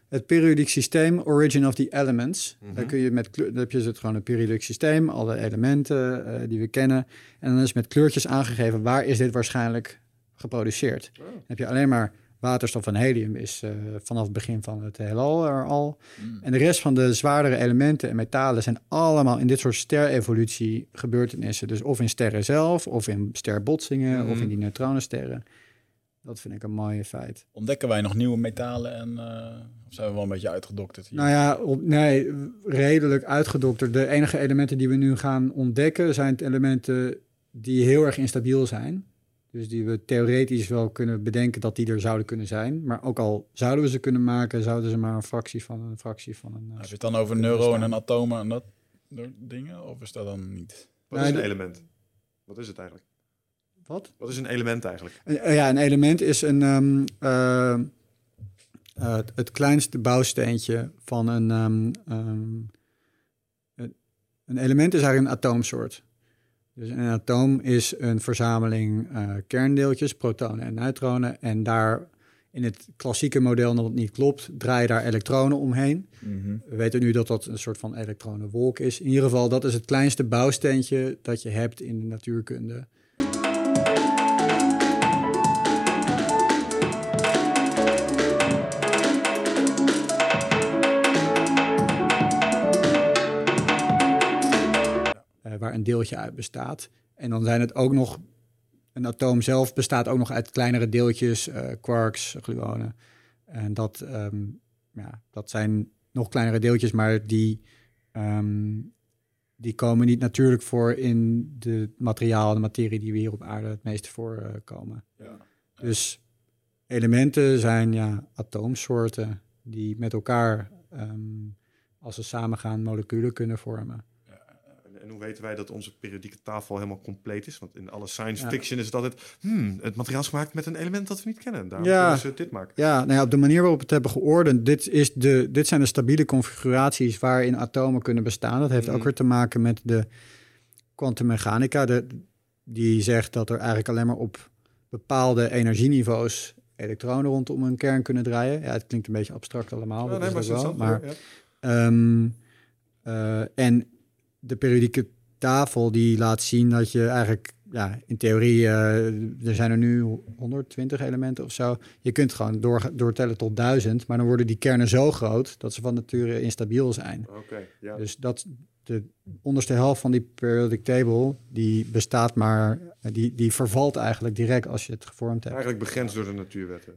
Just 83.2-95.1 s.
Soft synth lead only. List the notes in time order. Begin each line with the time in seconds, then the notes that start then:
83.54 E5
83.97 A5
84.39 F#5
84.70 G#5
85.02 A5
85.23 B5
85.34 A5
85.65 G#5
86.08 F#5
86.18 E5
86.29 A5
86.92 E5
87.35 F#5
87.77 C#5
87.98 D5
88.61 E5
90.73 C#5
91.15 G#5
92.00 F#5
92.42 E5
92.63 D5
93.69 F#5
94.53 E5
94.74 D5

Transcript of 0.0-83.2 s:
Het periodiek systeem, Origin of the Elements. Mhm. Dan kun je met dan heb je het gewoon een periodiek systeem, alle elementen eh, die we kennen. En dan is met kleurtjes aangegeven waar is dit waarschijnlijk geproduceerd. Oh. Dan heb je alleen maar waterstof en helium is eh, vanaf het begin van het heelal er al. En de rest van de zwaardere elementen en metalen zijn allemaal in dit soort sterevolutie gebeurtenissen. Dus of in sterren zelf, of in sterbotsingen, Mhm. of in die neutronensterren. Dat vind ik een mooie feit. Ontdekken wij nog nieuwe metalen en eh, of zijn we wel een beetje uitgedokterd hier? Nou ja, op, nee, redelijk uitgedokterd. De enige elementen die we nu gaan ontdekken zijn elementen die heel erg instabiel zijn. Dus die we theoretisch wel kunnen bedenken dat die er zouden kunnen zijn. Maar ook al zouden we ze kunnen maken, zouden ze maar een fractie van een fractie van een. eh, Heb je het dan over neuronen en atomen en dat soort dingen? Of is dat dan niet? Wat Nee, is een de- element? Wat is het eigenlijk? Wat? Wat is een element eigenlijk? Eh, ja, een element is een, ehm, eh, eh, het- het kleinste bouwsteentje van een. ehm, ehm, een- element is eigenlijk een atoomsoort. Dus een atoom is een verzameling kerndeeltjes, protonen en neutronen. En daar in het klassieke model, dat het niet klopt, draaien daar elektronen omheen. We weten nu dat dat een soort van elektronenwolk is. In ieder geval, dat is het kleinste bouwsteentje dat je hebt in de natuurkunde,